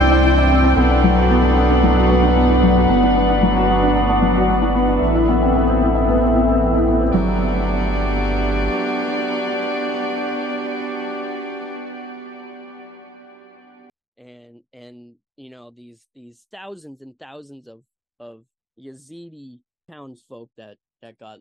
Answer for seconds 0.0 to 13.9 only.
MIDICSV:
0, 0, Header, 1, 4, 480
1, 0, Start_track
1, 0, Key_signature, 1, "major"
1, 0, Tempo, 530973
1, 692, Time_signature, 4, 2, 24, 8
1, 12565, End_track
2, 0, Start_track
2, 0, Title_t, "String quartet"
2, 0, Program_c, 0, 48
2, 0, Note_on_c, 0, 64, 70
2, 0, Note_on_c, 0, 72, 65
2, 0, Note_on_c, 0, 74, 62
2, 0, Note_on_c, 0, 79, 79
2, 671, Note_off_c, 0, 64, 0
2, 672, Note_off_c, 0, 72, 0
2, 672, Note_off_c, 0, 74, 0
2, 672, Note_off_c, 0, 79, 0
2, 690, Note_on_c, 0, 69, 65
2, 690, Note_on_c, 0, 78, 74
2, 692, Note_on_c, 0, 62, 74
2, 692, Note_on_c, 0, 71, 63
2, 2592, Note_off_c, 0, 69, 0
2, 2593, Note_off_c, 0, 62, 0
2, 2614, Note_on_c, 0, 62, 71
2, 4495, Note_off_c, 0, 78, 0
2, 4514, Note_off_c, 0, 62, 0
2, 4536, Note_on_c, 0, 76, 74
2, 4537, Note_on_c, 0, 69, 61
2, 6416, Note_off_c, 0, 71, 0
2, 6435, Note_off_c, 0, 69, 0
2, 6435, Note_off_c, 0, 76, 0
2, 6453, Note_on_c, 0, 74, 68
2, 6454, Note_on_c, 0, 62, 53
2, 6454, Note_on_c, 0, 66, 56
2, 6455, Note_on_c, 0, 67, 57
2, 6456, Note_on_c, 0, 59, 63
2, 10597, Note_off_c, 0, 74, 0
2, 10598, Note_off_c, 0, 62, 0
2, 10599, Note_off_c, 0, 66, 0
2, 10600, Note_off_c, 0, 59, 0
2, 10600, Note_off_c, 0, 67, 0
2, 12565, End_track
3, 0, Start_track
3, 0, Title_t, "Felt piano"
3, 0, Program_c, 1, 0
3, 0, Control_c, 1, 64, 127
3, 0, Note_on_c, 1, 52, 67
3, 0, Note_on_c, 1, 60, 66
3, 0, Note_on_c, 1, 62, 69
3, 0, Note_on_c, 1, 64, 68
3, 95, Note_off_c, 1, 62, 0
3, 95, Note_on_c, 1, 62, 75
3, 207, Note_off_c, 1, 62, 0
3, 215, Note_off_c, 1, 52, 0
3, 215, Note_on_c, 1, 52, 74
3, 327, Note_off_c, 1, 52, 0
3, 337, Note_off_c, 1, 64, 0
3, 337, Note_on_c, 1, 64, 72
3, 449, Note_off_c, 1, 64, 0
3, 457, Note_off_c, 1, 60, 0
3, 457, Note_on_c, 1, 60, 74
3, 568, Note_off_c, 1, 60, 0
3, 576, Note_on_c, 1, 62, 64
3, 688, Note_off_c, 1, 62, 0
3, 695, Note_on_c, 1, 59, 69
3, 705, Control_c, 1, 64, 0
3, 762, Note_off_c, 1, 59, 0
3, 817, Note_on_c, 1, 62, 72
3, 881, Control_c, 1, 64, 127
3, 928, Note_off_c, 1, 62, 0
3, 936, Note_on_c, 1, 54, 66
3, 1048, Note_off_c, 1, 54, 0
3, 1057, Note_on_c, 1, 66, 65
3, 1169, Note_off_c, 1, 66, 0
3, 1175, Note_on_c, 1, 59, 78
3, 1288, Note_off_c, 1, 59, 0
3, 1297, Note_on_c, 1, 62, 63
3, 1409, Note_off_c, 1, 62, 0
3, 1415, Note_on_c, 1, 59, 72
3, 1482, Note_off_c, 1, 59, 0
3, 1536, Note_on_c, 1, 62, 68
3, 1648, Note_off_c, 1, 62, 0
3, 1656, Note_on_c, 1, 54, 72
3, 1768, Note_off_c, 1, 54, 0
3, 1774, Note_on_c, 1, 66, 68
3, 1887, Note_off_c, 1, 66, 0
3, 1895, Note_on_c, 1, 59, 61
3, 2007, Note_off_c, 1, 59, 0
3, 2015, Note_on_c, 1, 62, 64
3, 2128, Note_off_c, 1, 62, 0
3, 2136, Note_on_c, 1, 59, 72
3, 2202, Note_off_c, 1, 59, 0
3, 2257, Note_on_c, 1, 62, 65
3, 2368, Note_off_c, 1, 62, 0
3, 2377, Note_on_c, 1, 54, 67
3, 2488, Note_off_c, 1, 54, 0
3, 2498, Note_on_c, 1, 66, 60
3, 2609, Note_off_c, 1, 66, 0
3, 2613, Note_on_c, 1, 59, 72
3, 2625, Control_c, 1, 64, 0
3, 2726, Note_off_c, 1, 59, 0
3, 2738, Note_on_c, 1, 62, 68
3, 2762, Control_c, 1, 64, 127
3, 2849, Note_off_c, 1, 62, 0
3, 2856, Note_on_c, 1, 59, 64
3, 2923, Note_off_c, 1, 59, 0
3, 2976, Note_on_c, 1, 62, 63
3, 3088, Note_off_c, 1, 62, 0
3, 3095, Note_on_c, 1, 54, 78
3, 3207, Note_off_c, 1, 54, 0
3, 3217, Note_on_c, 1, 66, 63
3, 3328, Note_off_c, 1, 66, 0
3, 3337, Note_on_c, 1, 59, 67
3, 3449, Note_off_c, 1, 59, 0
3, 3457, Note_on_c, 1, 62, 65
3, 3569, Note_off_c, 1, 62, 0
3, 3577, Note_on_c, 1, 59, 74
3, 3643, Note_off_c, 1, 59, 0
3, 3697, Note_on_c, 1, 62, 68
3, 3808, Note_off_c, 1, 62, 0
3, 3813, Note_on_c, 1, 54, 63
3, 3926, Note_off_c, 1, 54, 0
3, 3932, Note_on_c, 1, 66, 69
3, 4046, Note_off_c, 1, 66, 0
3, 4053, Note_on_c, 1, 59, 68
3, 4166, Note_off_c, 1, 59, 0
3, 4174, Note_on_c, 1, 62, 67
3, 4287, Note_off_c, 1, 62, 0
3, 4294, Note_on_c, 1, 59, 65
3, 4361, Note_off_c, 1, 59, 0
3, 4412, Note_on_c, 1, 62, 62
3, 4526, Note_off_c, 1, 62, 0
3, 4537, Note_on_c, 1, 52, 64
3, 4542, Control_c, 1, 64, 0
3, 4648, Note_off_c, 1, 52, 0
3, 4656, Note_on_c, 1, 64, 65
3, 4713, Control_c, 1, 64, 127
3, 4768, Note_off_c, 1, 64, 0
3, 4777, Note_on_c, 1, 59, 64
3, 4888, Note_off_c, 1, 59, 0
3, 4897, Note_on_c, 1, 60, 54
3, 5009, Note_off_c, 1, 60, 0
3, 5019, Note_on_c, 1, 59, 71
3, 5084, Note_off_c, 1, 59, 0
3, 5136, Note_on_c, 1, 60, 60
3, 5248, Note_off_c, 1, 60, 0
3, 5255, Note_on_c, 1, 52, 64
3, 5367, Note_off_c, 1, 52, 0
3, 5378, Note_on_c, 1, 64, 58
3, 5489, Note_off_c, 1, 64, 0
3, 5500, Note_on_c, 1, 59, 68
3, 5610, Note_off_c, 1, 59, 0
3, 5617, Note_on_c, 1, 60, 61
3, 5728, Note_off_c, 1, 60, 0
3, 5738, Note_on_c, 1, 59, 61
3, 5803, Note_off_c, 1, 59, 0
3, 5857, Note_on_c, 1, 60, 64
3, 5968, Note_off_c, 1, 60, 0
3, 5976, Note_on_c, 1, 52, 65
3, 6088, Note_off_c, 1, 52, 0
3, 6092, Note_on_c, 1, 64, 62
3, 6206, Note_off_c, 1, 64, 0
3, 6214, Note_on_c, 1, 59, 59
3, 6327, Note_off_c, 1, 59, 0
3, 6331, Note_on_c, 1, 60, 58
3, 6446, Note_off_c, 1, 60, 0
3, 6451, Note_on_c, 1, 54, 68
3, 6463, Control_c, 1, 64, 0
3, 6622, Control_c, 1, 64, 127
3, 6675, Note_off_c, 1, 54, 0
3, 12562, Control_c, 1, 64, 0
3, 12565, End_track
4, 0, Start_track
4, 0, Title_t, "Sub bass"
4, 0, Program_c, 2, 38
4, 0, Note_on_c, 2, 36, 87
4, 668, Note_off_c, 2, 36, 0
4, 690, Note_on_c, 2, 35, 89
4, 2587, Note_off_c, 2, 35, 0
4, 2613, Note_on_c, 2, 31, 77
4, 4509, Note_off_c, 2, 31, 0
4, 4534, Note_on_c, 2, 33, 77
4, 6429, Note_off_c, 2, 33, 0
4, 6451, Note_on_c, 2, 31, 83
4, 7855, Note_off_c, 2, 31, 0
4, 12565, End_track
0, 0, End_of_file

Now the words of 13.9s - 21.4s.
and and you know these these thousands and thousands of of Yazidi townsfolk that that got